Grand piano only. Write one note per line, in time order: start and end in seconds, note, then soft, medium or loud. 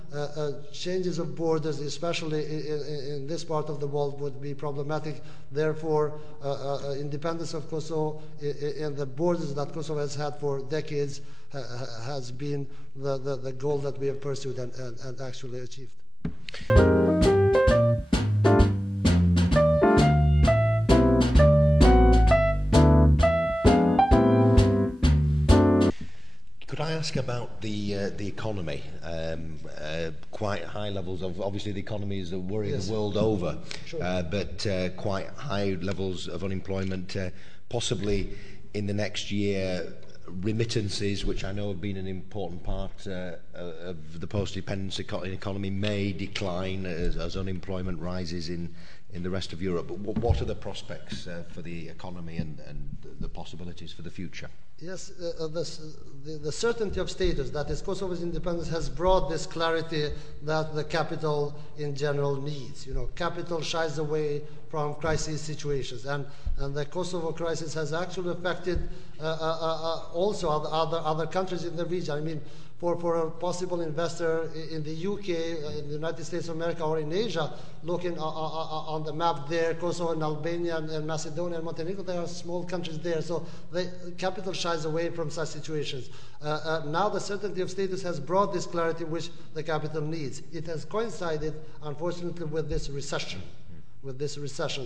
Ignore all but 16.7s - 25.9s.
16.76 17.04 G#3 medium
16.76 17.04 C4 medium
16.76 17.04 D#4 medium
16.76 17.04 G4 medium
16.76 17.07 A#4 medium
17.08 17.22 D#4 medium
17.25 17.54 G4 medium
17.55 17.68 C5 medium
17.71 17.88 D5 medium
18.45 18.58 G3 medium
18.45 18.58 A3 medium
18.45 18.58 D4 medium
18.45 18.58 F4 medium
19.56 19.96 D5 medium
19.82 19.95 G3 medium
19.82 19.95 A3 medium
19.82 19.96 D4 medium
19.82 19.96 F4 medium
20.01 20.42 F5 medium
20.47 20.75 E5 medium
20.89 21.17 G3 medium
20.89 21.18 B3 medium
20.89 21.18 C4 medium
20.89 21.18 E4 medium
21.39 21.80 D5 medium
21.81 22.09 F#3 medium
21.81 22.09 B3 medium
21.81 22.10 C4 medium
21.81 22.10 F#4 medium
21.81 22.26 F#5 loud
22.31 22.48 E5 loud
22.73 23.01 A3 medium
22.73 23.01 B3 medium
22.73 23.01 D4 medium
22.73 23.02 E4 medium
23.23 23.64 E5 medium
23.65 23.93 G#3 medium
23.65 23.93 B3 medium
23.65 23.93 D4 medium
23.65 23.94 G#4 medium
23.65 23.97 F5 medium
23.99 24.40 G5 medium
24.11 24.82 G3 medium
24.11 24.82 B3 medium
24.11 24.82 C4 medium
24.11 24.83 E4 medium
25.49 25.90 F#3 medium
25.49 25.90 A3 medium
25.49 25.90 C4 medium
25.49 25.90 D4 medium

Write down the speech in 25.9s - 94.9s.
Could I ask about the uh, the economy? Um, uh, quite high levels of obviously the economy is a worry yes. the world over, sure. uh, but uh, quite high levels of unemployment. Possibly in the next year, remittances, which I know have been an important part uh, of the post-dependence economy, may decline as, as unemployment rises in in the rest of Europe. But what are the prospects uh, for the economy and, and the possibilities for the future? Yes, uh, uh the, the, certainty of status, that is, Kosovo's independence has brought this clarity that the capital in general needs. You know, capital shies away from crisis situations, and, and the Kosovo crisis has actually affected uh, uh, uh also other, other, other countries in the region. I mean, for, a possible investor in the UK, uh, in the United States of America, or in Asia, looking on the map there, Kosovo and Albania and Macedonia and Montenegro, there are small countries there, so the capital shies away from such situations. Uh, uh, now the certainty of status has brought this clarity which the capital needs. It has coincided, unfortunately, with this recession with this recession.